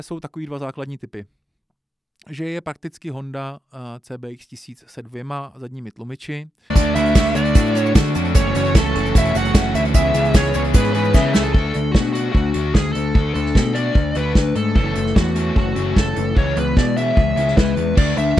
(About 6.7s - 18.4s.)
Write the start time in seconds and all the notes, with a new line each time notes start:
Already playing: D4 A4 D5 F#5 D6
6.74 D2 A3 D4 F#4, kick, closed hi-hat, shaker
6.95 D2 A3 D4 E4 F#4 E5, closed hi-hat, shaker
7.06 closed hi-hat
7.15 D2 A3 D4 F#4, kick, snare, closed hi-hat, shaker
7.25 snare, closed hi-hat, shaker
7.35 D2 A3 D4 F#4 D5, closed hi-hat, shaker
7.45 closed hi-hat
7.55 A2 A3 D4 F#4, kick, closed hi-hat, shaker
7.65 closed hi-hat, shaker
7.75 A3 C#4 D4 F#4 C#5, closed hi-hat, shaker
7.86 shaker
7.95 D3 A3 D4 F#4, kick, snare, closed hi-hat, shaker
8.05 closed hi-hat
8.15 F2 A3 D4 F#4, closed hi-hat, shaker
8.25 closed hi-hat
8.34 F#1 E3 A3 C#4 F#4 A4 C#5 E5 F#5 C#6, kick, closed hi-hat, shaker
8.55 F#1 E3 A3 C#4 F#4, closed hi-hat, shaker
8.65 closed hi-hat
8.74 C#2 E3 A3 C#4 F#4 A4, kick, snare, closed hi-hat, shaker
8.86 shaker
8.95 F#1 E3 A3 C#4 F#4, closed hi-hat
9.05 closed hi-hat, shaker
9.14 E1 E3 A3 C#4 E4 F#4 E5, kick, closed hi-hat, shaker
9.25 closed hi-hat, shaker
9.34 F#1 E3 A3 C#4 F#4 F#5, closed hi-hat, shaker
9.45 closed hi-hat, shaker
9.54 F#1 E3 A3 C#4 F#4, kick, snare, closed hi-hat, shaker
9.73 D2 E3 A3 C#4 E4 F#4 E5, closed hi-hat, shaker
9.85 closed hi-hat
9.94 C#2 E3 G#3 B3 C#4 E4 G#4 B4 E5 G#5, kick, closed hi-hat, shaker
10.14 C#2 E3 G#3 B3 C#4 G#4, closed hi-hat, shaker
10.25 closed hi-hat, shaker
10.33 C#2 E3 G#3 B3 C#4 G#4 C#5, kick, snare, closed hi-hat, shaker
10.44 snare, closed hi-hat, shaker
10.54 C#2 E3 G#3 B3 C#4 G#4 C#5, closed hi-hat, shaker
10.64 closed hi-hat
10.74 G#2 E3 G#3 B3 C#4 G#4 B4, kick, closed hi-hat, shaker
10.84 closed hi-hat, shaker
10.93 E3 G#3 B3 C#4 G#4 B4, closed hi-hat
11.04 shaker
11.14 C#3 E3 G#3 B3 C#4 E4 G#4 E5, kick, snare, shaker
11.33 C#2 E3 G#3 B3 C#4 G#4 A4, snare, shaker
11.45 shaker
11.53 D2 A3 D4 F#4 A4, kick
11.74 D2 A3 D4, closed hi-hat
11.92 B2 A3 D4 F#4, kick, snare
12.13 A3 D4 F#4, closed hi-hat
12.32 D2 A3 D4 F#4, kick
12.54 D2 A3 D4 F#4, closed hi-hat
12.74 D2 A3 D4 G#4, kick, snare
12.93 D2 A3 D4 A4, closed hi-hat
13.15 D2 A3 D4 F#4, kick
13.34 D2 A3 D4 A4, closed hi-hat
13.46 snare
13.55 B2 A3 D4, kick, snare
13.73 A3 D4 F#4 D5, closed hi-hat
13.95 D2 A3 D4, kick
14.15 D2 A3 D4 F#4 B4, closed hi-hat
14.35 D2 A3 D4, kick, snare
14.55 G#2 A3 D4 A4, closed hi-hat
14.75 F#1 E3 A3 C#4 F#4 A4, kick
14.95 F#1 A3 C#4, closed hi-hat
15.06 snare
15.15 E2 E3 A3 C#4 F#4, kick, snare
15.35 A3 C#4 F#4, closed hi-hat
15.56 F#1 A3 C#4 F#4 A4, kick
15.75 F#1 A3 C#4 F#4, closed hi-hat
15.96 F#1 A3 C#4 A4, kick, snare
16.16 F#1 E3 A3 C#4, closed hi-hat
16.36 C#2 E3 G#3 C#4 C#5, kick
16.56 C#2 E3 G#3 B3 B4, closed hi-hat
16.77 B2 E3 G#3 D5, kick, snare
16.96 E3 G#3 B3 C#4 E5, closed hi-hat
17.16 C#2 E3 G#3 G#4, kick
17.36 C#2 E3 G#3 C#4, closed hi-hat
17.48 snare
17.57 C#2 E3 G#3 B3 B4, kick, snare
17.77 E2 E3 G#3, closed hi-hat
17.95 D2 A3 D4 F#4 D5, kick, crash
18.17 D2 A3 D4 E5, closed hi-hat
18.37 A3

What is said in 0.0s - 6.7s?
jsou takový dva základní typy. že je prakticky Honda CBX 1000 se dvěma zadními tlumiči